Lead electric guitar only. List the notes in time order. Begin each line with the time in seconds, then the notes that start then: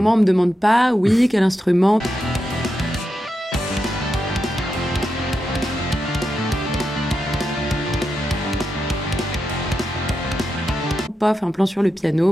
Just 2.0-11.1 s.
2.06 E5 G5
2.20 E5 G5
2.36 G4 E5
2.52 G4 E5
2.68 G4 E5
2.81 B4 D5
2.98 B4 D5
3.11 B4 D5
3.27 E5
3.57 D4 D5
3.72 B3 B4
3.85 B4 B5
4.01 A4 A5
4.14 G4 G5
4.28 G4 G5
4.57 F4 F5
4.70 C4 C5
5.91 D4 D5
6.05 F4 F5
6.36 A4 A5
6.49 G4 G5
6.66 A4 A5
6.80 A4 A5
6.95 D4 D5
7.11 F4 F5
10.70 A4 A5
10.86 G4 G5
10.99 A4 A5